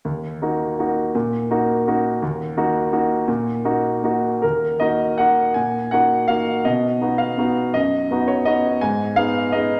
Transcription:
\new Staff \with { instrumentName = "Grand piano" } { \time 3/4 \key ees \minor \tempo 4 = 166 << { r2. | r2. | r2. | r2. |
bes'4 ees''4 ges''4 | aes''4 ges''4 f''4 | dis''4. f''4. | dis''4. des''8 dis''4 |
aes''4 f''4 ees''4 | } \\ { ees,4 <bes ees' ges'>4 <bes ees' ges'>4 | bes,4 <bes ees' ges'>4 <bes ees' ges'>4 | ees,4 <bes ees' ges'>4 <bes ees' ges'>4 | bes,4 <bes ees' ges'>4 <bes ees' ges'>4 |
ees,4 <bes ees' ges'>4 <bes ees' ges'>4 | bes,4 <bes ees' ges'>4 <bes ees' ges'>4 | b,4 <b dis' fis'>4 <b dis' fis'>4 | fis,4 <b dis' fis'>4 <b dis' fis'>4 |
aes,4 <ces' ees' aes'>4 <ces' ees' aes'>4 | } >> }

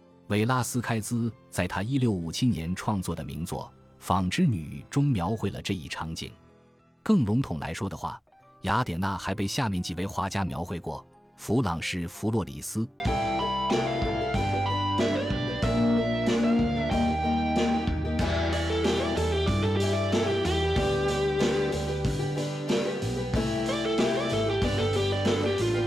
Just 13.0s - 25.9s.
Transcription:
<<
  \new Staff \with { instrumentName = "Lead electric guitar" } { \time 4/4 \key g \mixolydian \tempo 4 = 93 g''8 b''8 g''16 f''8. g''8 b''8 e''16 d''8. | e''4 d''16 f''8. g''4. r8 | r8 d''16 a'16 g'16 d''16 a'16 g'16 d''16 a'16 g'16 d''16 a'16 g'16 g'8~ | g'4. r2 r8 |
r8 d''16 a'16 g'16 d''16 a'16 g'16 d''16 a'16 g'16 d''16 a'16 g'16 f'8 | }
  \new Staff \with { instrumentName = "Twelve-string acoustic guitar" } { \time 4/4 \key g \mixolydian <c e g e' a'>8 <e g e' a'>8 <c e g e' a'>8 <e g e' a'>16 <g e' a'>16 <g, d g b d' g'>16 <g b d' g'>16 <g b d' g'>8 <g, d g b d' g'>16 <g b d' g'>8 <g b d' g'>16 | <bes, d f bes d' bes'>8 <f bes d' bes'>8 <bes, d f bes d' bes'>8 <f bes d' bes'>16 <f bes d' bes'>16 <ees g bes ees' g'>16 <bes ees' g'>16 <g bes ees' g'>8 <ees g bes ees' g'>16 <bes ees' g'>8 <bes ees' g'>16 | <e, b, e g e' g'>8 <e g e' g'>8 <e, b, e g e' g'>8 <e g e' g'>16 <e g e' g'>8 <e g e' g'>16 <e g e' g'>8 <e, b, e g e' g'>16 <e g e' g'>8 <e g e' g'>16 | <d g b g'>8 <d g b g'>8 <d g b g'>8 <d g b g'>16 <g b g'>8 <g b g'>16 <d g b g'>8 <d g b g'>16 <g b g'>8 <g b g'>16 |
<c e a e' g'>8 <e a e' g'>8 <c e a e' g'>8 <e a e' g'>16 <a e' g'>16 <g, d g b d' g'>16 <g b d' g'>16 <g b d' g'>8 <g, d g b d' g'>16 <g b d' g'>8 <g b d' g'>16 | }
  \new Staff \with { instrumentName = "Fingered electric bass" } { \clef bass \time 4/4 \key g \mixolydian c,4. c,8 g,,4. b,,8 | bes,,4. d,8 ees,4. ees,8 | e,4. e,8 g,4. e,8 | d,4. d,8 d4. b,,8 |
c,4. aes,,8 g,,4. a,,8 | }
  \new DrumStaff \with { instrumentName = "Drums" } \drummode { \time 4/4 <hho bd>4 <hho sn>8 bd8 <hho bd>4 <hho sn>8 bd8 | <hho bd>4 <hho sn>8 bd8 <hho bd>4 <hho sn>8 bd8 | <cymc bd>8 hho8 <hho sn>8 hho8 <hho bd>8 hho8 <hho sn>8 hho8 | <hho bd>8 hho8 <hho sn>8 hho8 <hho bd>8 hho8 <hho sn>8 hho8 |
<hho bd>8 hho8 <hho sn>8 hho8 <hho bd>8 hho8 <hho sn>8 hho8 | }
>>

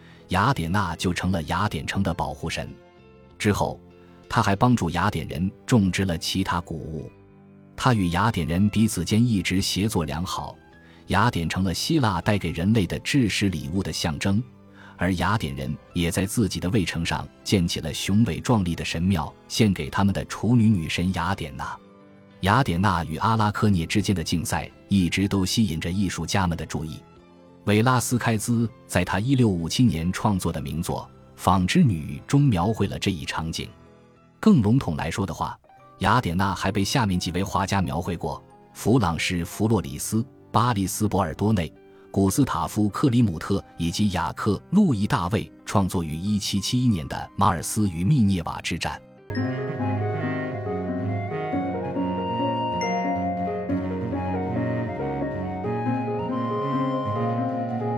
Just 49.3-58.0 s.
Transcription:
<<
  \new Staff \with { instrumentName = "Glockenspiel" } { \time 5/4 \key aes \mixolydian \tempo 4 = 138 <aes''' bes''' c''''>2.~ <aes''' bes''' c''''>8 r4. | r2. c''''2~ | c''''8 r1 r8 | r1 r4 | }
  \new Staff \with { instrumentName = "Flute" } { \time 5/4 \key aes \mixolydian r4 aes''8 ges''8 ees''8. f''16 ges''8 ees''8 f''8 ges''8~ | ges''8. aes''16 bes''2. r4 | r4 aes''8 ges''8 ees''8. f''16 ges''8 ees''8 ges''8 aes''8~ | aes''8. bes''16 c'''2. r4 | }
  \new Staff \with { instrumentName = "Vibraphone" } { \time 5/4 \key aes \mixolydian r1 r4 | r2 des''8 ees''8 f''4. ees''8~ | ees''8. r1 r16 | r2 c''8 ees''8 f''4~ f''16 ges''16 aes''8 | }
  \new Staff \with { instrumentName = "Grand piano" } { \time 5/4 \key aes \mixolydian c'8 aes'8 c'8 aes'8 c'4 aes'8 c'4 aes'8 | des'8 bes'8 des'8 bes'8 des'4 bes'8 des'4 aes'8 | des'8 bes'8 des'8 bes'8 des'4 bes'8 des'4 aes'8 | c'8 aes'8 c'8 aes'8 c'4 aes'8 c'4 aes'8 | }
  \new Staff \with { instrumentName = "Harmonium" } { \clef bass \time 5/4 \key aes \mixolydian << { <c ges'>1~ <c ges'>4 | <bes, f>1~ <bes, f>4 | <des ees'>1~ <des ees'>4 | <des c'>1~ <des c'>4 | } \\ { aes1~ aes4~ | aes1~ aes4 | ges1~ ges4 | aes1~ aes4 | } >> }
  \new Staff \with { instrumentName = "Cello" } { \clef bass \time 5/4 \key aes \mixolydian aes,16 c16 r16 ees16 aes,8 r16 ees4 aes,16 ges,8 r16 aes,8. ees16 r16 | ges,16 ges,16 r16 des16 ges,8. bes,8 r8 f,16 ges8 r16 ges,16 r16 ges,16 ges16 r16 | ges,16 ges,16 r16 bes,16 ges,8 r16 bes,4 ges,16 des,8 r16 ges,8. bes,16 r16 | bes,16 bes,16 r16 f,16 bes,8. des8 r8 aes,16 bes,8 r16 bes,16 r16 bes,16 bes,16 r16 | }
>>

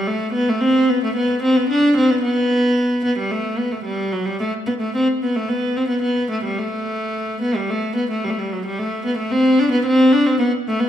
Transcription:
\new Staff \with { instrumentName = "Viola da gamba" } { \time 2/4 \key a \dorian \tempo 4 = 110 a8 b16 a16 c'8 b16 a16 | b8 c'16 b16 d'8 c'16 b16 | b4. b16 g16 | a8 b16 a16 g8 fis16 g16 |
a8 b16 a16 c'8 b16 a16 | b8 c'16 b16 b8 a16 g16 | a4. b16 g16 | a8 b16 a16 g32 a32 g16 fis16 g16 |
a8 b16 a16 c'8 d'16 b16 | c'8 d'16 c'16 b8 a16 b16 | }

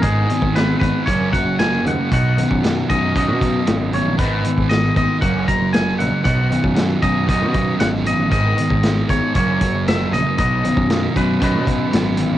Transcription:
<<
  \new Staff \with { instrumentName = "Clean electric guitar" } { \time 4/4 \key b \major \tempo 4 = 116 gis'4 b'8 b'8 cis''8 fis''8 gis''8 fis''8 | fis''4. dis''8 dis''4. cis''8 | b'4 dis''8 dis''8 fis''8 ais''8 gis''8 fis''8 | fis''4. dis''8 dis''4 fis''8 dis''8 |
dis''4. cis''8 cis''4 e''8 dis''8 | dis''4. b'8 b'2 | }
  \new Staff \with { instrumentName = "Overdriven electric guitar" } { \time 4/4 \key b \major <dis b dis'>8 <dis b>8 <dis b>8 <dis b>8 <fis ais cis'>8 <fis ais>8 <fis ais>8 <fis ais>8 | <fis b dis'>8 <fis b>8 <fis b>8 <fis b>8 <fis b dis'>8 <fis b>8 <fis b>8 <fis b>8 | <dis b dis'>8 <dis b>8 <dis b>8 <dis b>8 <fis ais cis'>8 <fis ais>8 <fis ais>8 <fis ais>8 | <fis b dis'>8 <fis b>8 <fis b>8 <fis b>8 <fis b dis'>8 <fis b>8 <fis b>8 <fis b>8 |
<dis b dis'>8 <dis b>8 <dis b>8 <dis b>8 <fis ais cis'>8 <fis ais>8 <fis ais>8 <fis ais>8 | <fis b dis'>8 <fis b>8 <fis b>8 <fis b>8 <fis b dis'>8 <fis b>8 <fis b>8 <fis b>8 | }
  \new Staff \with { instrumentName = "Distorted electric guitar" } { \clef bass \time 4/4 \key b \major gis,8 dis8 gis8 dis'8 fis,8 fis8 ais8 cis8 | b,8 dis8 fis8 dis'8 cis'8 fis8 cis'8 dis8 | gis,8 dis8 gis8 dis'8 fis,8 fis8 ais8 cis8 | b,8 dis8 fis8 dis'8 cis'8 fis8 cis'8 dis8 |
gis,8 dis8 gis8 dis'8 fis,8 fis8 ais8 cis8 | b,8 dis8 fis8 dis'8 cis'8 fis8 cis'8 dis8 | }
  \new Staff \with { instrumentName = "Picked electric bass" } { \clef bass \time 4/4 \key b \major gis,,8 r16 gis,,8. gis,,16 r16 fis,,16 fis,,16 r16 fis,,8. dis,16 r16 | b,,8. fis,8. fis,8. b,8. gis,,8. ais,,16 | gis,,8 r16 gis,,8. gis,,16 r16 fis,,16 fis,,16 r16 fis,,8. ais,,16 r16 | b,,8. fis,8. fis,8. b,8. gis,,8. a,,16 |
gis,,8 r16 gis,,8. gis,,16 r16 fis,,16 fis,,16 r16 fis,,8. ais,,16 r16 | b,,8. fis,8. fis,8. b,8. gis,,8. a,,16 | }
  \new DrumStaff \with { instrumentName = "Drums" } \drummode { \time 4/4 <hh bd>8 hh16 bd16 <hh sn>8 <hh bd>8 <hh bd>8 <hh bd>8 <hh sn>8 hh8 | <hh bd>8 hh16 bd16 <hh sn>8 <hh bd>8 <hh bd>8 <hh bd>8 <hh sn>8 hh8 | <hh bd>8 hh16 bd16 <hh sn>8 <hh bd>8 <hh bd>8 <hh bd>8 <hh sn>8 hh8 | <hh bd>8 hh16 bd16 <hh sn>8 <hh bd>8 <hh bd>8 <hh bd>8 <hh sn>8 hh8 |
<hh bd>8 hh16 bd16 <hh sn>8 <hh bd>8 <hh bd>8 <hh bd>8 <hh sn>8 hh8 | <hh bd>8 hh16 bd16 <hh sn>8 <hh bd>8 <hh bd>8 <hh bd>8 <hh sn>8 hh8 | }
>>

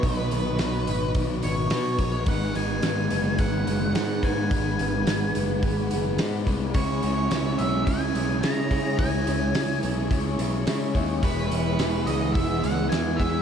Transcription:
<<
  \new Staff \with { instrumentName = "Ambient pad" } { \time 4/4 \key cis \minor \tempo 4 = 107 << { cis'''1 | b''1~ | b''1 | dis'''1 |
cis'''1 | e'''1 | } \\ { <b' dis''>1 | <gis' fis''>1~ | <gis' fis''>1 | <cis'' e''>1~ |
<cis'' e''>1 | <gis' fis''>1 | } >> }
  \new Staff \with { instrumentName = "Lead electric guitar" } { \time 4/4 \key cis \minor b'2 r8 cis''4. | fis''8 gis''4. fis''4 fis''8 gis''8~ | gis''4. r2 r8 | cis''4. e''8 gis''4 ais''4 |
gis''4. r2 r8 | b'4. dis''8 e''8 fis''8 gis''8 e''8 | }
  \new Staff \with { instrumentName = "Overdriven electric guitar" } { \time 4/4 \key cis \minor <b, dis fis b dis' b'>8 <fis b dis' b'>8 <fis b dis' b'>8 <fis b dis' b'>8 <b, dis fis b dis' b'>8 <fis b dis' b'>8 <fis b dis' b'>8 <fis b dis' b'>8 | <gis, dis gis b dis' b'>8 <gis b dis' b'>8 <gis b dis' b'>8 <gis b dis' b'>8 <gis, dis gis b dis' b'>8 <gis b dis' b'>8 <gis b dis' b'>8 <gis b dis' b'>8 | <gis, dis gis b dis' b'>8 <gis b dis' b'>8 <gis b dis' b'>8 <gis b dis' b'>8 <gis, dis gis b dis' b'>8 <gis b dis' b'>8 <gis b dis' b'>8 <gis b dis' b'>8 | <cis gis cis' e' gis'>8 <cis' e' gis'>8 <gis cis' e' gis'>8 <cis' e' gis'>8 <cis gis cis' e' gis'>8 <cis' e' gis'>8 <gis cis' e' gis'>8 <cis' e' gis'>8 |
<cis gis cis' e' gis'>8 <cis' e' gis'>8 <gis cis' e' gis'>8 <cis' e' gis'>8 <cis gis cis' e' gis'>8 <cis' e' gis'>8 <gis cis' e' gis'>8 <cis' e' gis'>8 | <e, e gis b e' gis'>8 <gis b e' gis'>8 <gis b e' gis'>8 <gis b e' gis'>8 <e, e gis b e' gis'>8 <gis b e' gis'>8 <gis b e' gis'>8 <gis b e' gis'>8 | }
  \new Staff \with { instrumentName = "Overdriven electric guitar" } { \clef bass \time 4/4 \key cis \minor <b, dis fis b dis'>1 | <gis, dis gis b dis'>1~ | <gis, dis gis b dis'>1 | <cis gis cis' e'>1~ |
<cis gis cis' e'>1 | <e gis b e'>1 | }
  \new Staff \with { instrumentName = "Picked electric bass" } { \clef bass \time 4/4 \key cis \minor b,,8 b,,8 b,,8 gis,,8 b,,8 gis,,8 b,8 ais,,8 | gis,,8 gis,,8 gis,,8 fis,,8 gis,,8 fis,,8 gis,8 gis,8 | gis,,8 gis,,8 gis,,8 fis,,8 gis,,8 fis,,8 gis,8 c,8 | cis,8 cis,8 cis,8 b,,8 cis,8 b,,8 cis8 cis8 |
cis,8 cis,8 cis,8 b,,8 cis,8 b,,8 cis8 dis,8 | e,,8 e,,8 e,,8 cis,8 e,,8 cis,8 e,8 e,8 | }
  \new DrumStaff \with { instrumentName = "Drums" } \drummode { \time 4/4 <hho bd>8 hho8 <hho sn>8 hho8 <hho bd>8 hho8 <hho sn>8 <hho bd>8 | <hho bd>8 hho8 <hho sn>8 hho8 <hho bd>8 hho8 <hho sn>8 <hho bd>8 | <hho bd>8 hho8 <hho sn>8 hho8 <hho bd>8 hho8 <hho sn>8 <hho bd>8 | <hho bd>8 hho8 <hho sn>8 hho8 <hho bd>8 hho8 <hho sn>8 <hho bd>8 |
<hho bd>8 hho8 <hho sn>8 hho8 <hho bd>8 hho8 <hho sn>8 <hho bd>8 | <hho bd>8 hho8 <hho sn>8 hho8 <hho bd>8 hho8 <hho sn>8 <hho bd>8 | }
>>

